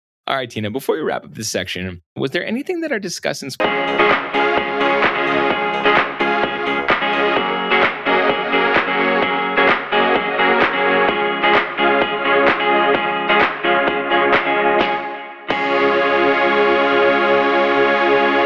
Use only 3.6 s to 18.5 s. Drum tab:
CC |----------------|----------------|----------------|----------------|
HH |--o---o---o---o-|--o---o---o---o-|----------------|----------------|
CP |---xx-------x---|---xx-------x---|---xx-------x---|---xx-------x---|
SD |----------------|----------------|----------------|----------------|
BD |o---o---o---o---|o---o---o---o---|o---o---o---o---|o---o---o---o---|

CC |----------------|----------------|------x---------|----------------|
HH |----------------|----------------|----------------|----------------|
CP |---xx-------x---|---xx-------x---|----------------|----------------|
SD |----------------|----------------|o---------------|----------------|
BD |o---o---o---o---|o---o---o---o---|o-----o---------|----------------|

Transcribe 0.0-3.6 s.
All right, Tina, before we wrap up this section, was there anything that our discussants